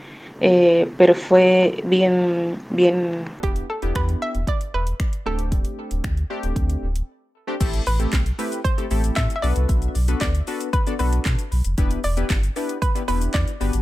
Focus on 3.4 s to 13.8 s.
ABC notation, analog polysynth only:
X:1
M:4/4
L:1/16
Q:1/4=115
K:Em
V:1 name="Analog polysynth"
[B,DEG]2 z [B,DEG]4 z6 z [A,CDG]2- | [A,CDG]4 z2 [A,CDG]4 z4 z [A,CDG] | [A,CEGA]2 z [A,CEGA]2 z [A,CEGB]2 z [A,CEGA] [A,CEGA]3 z [B,DFAB]2- | [B,DFAB]2 z [B,DFAB]2 z [B,DFAB]2 z [B,DFAd] [B,DFAB]3 z3 |
[B,DEGB]2 z [B,DEGB]2 z [B,DEGB]2 z [B,DEGB] [B,DEGB]3 z [B,DFGB]2 |]